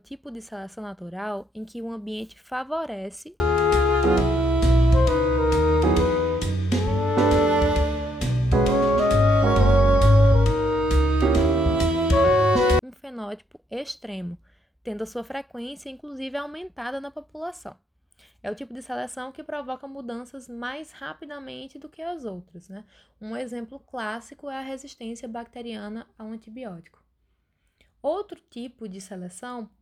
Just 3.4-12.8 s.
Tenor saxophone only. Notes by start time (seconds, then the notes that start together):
Already playing: F4
4.17 E4
5.07 D#4
6.87 D4
8.65 C#4
10.46 D#4
11.36 E4
12.24 F#4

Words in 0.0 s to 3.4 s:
tipo de seleção natural em que o ambiente favorece